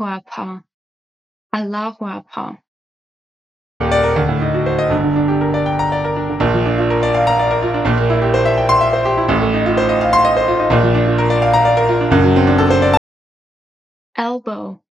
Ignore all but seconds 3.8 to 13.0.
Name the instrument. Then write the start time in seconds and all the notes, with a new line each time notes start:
grand piano
Already playing: D#1 D#2 A#2 A#3
3.80 G4
3.92 D5
4.04 A#4
4.16 D2
4.29 A2
4.41 D#4
4.54 F#4
4.66 C5
4.79 D#5
4.90 G1 G2
5.04 D3
5.16 D4
5.28 G4
5.41 A#4
5.54 D5
5.66 G5
5.79 A#5
5.92 D5
6.04 A#4
6.16 D4
6.29 D3
6.40 A#1 A#2
6.54 F3
6.66 D4
6.78 F4
6.90 A#4
7.03 D5
7.14 F5
7.27 A#5
7.39 D5
7.51 A#4
7.62 F4
7.74 D4
7.85 A#1 A#2
7.98 A#3
8.10 E4
8.22 G4
8.34 C5
8.45 E5
8.58 G5
8.69 C6
8.81 E5
8.93 C5
9.05 G4
9.18 E4
9.28 A1 A2
9.42 A3
9.54 D#4
9.66 F4
9.77 C5
9.89 D#5
10.01 F5
10.13 C6
10.25 D#5
10.37 C5
10.48 F4
10.60 D#4
10.70 A#1 A#2
10.83 F3
10.95 D4
11.07 F4
11.18 A#4
11.30 D5
11.42 F5
11.54 A#5
11.65 D5
11.77 A#4
11.89 F4
12.01 D4
12.11 F#1 F#2
12.24 F#3
12.36 C4
12.47 D4
12.58 A4
12.70 C5
12.82 D5
12.94 A5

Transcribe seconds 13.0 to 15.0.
Elbow.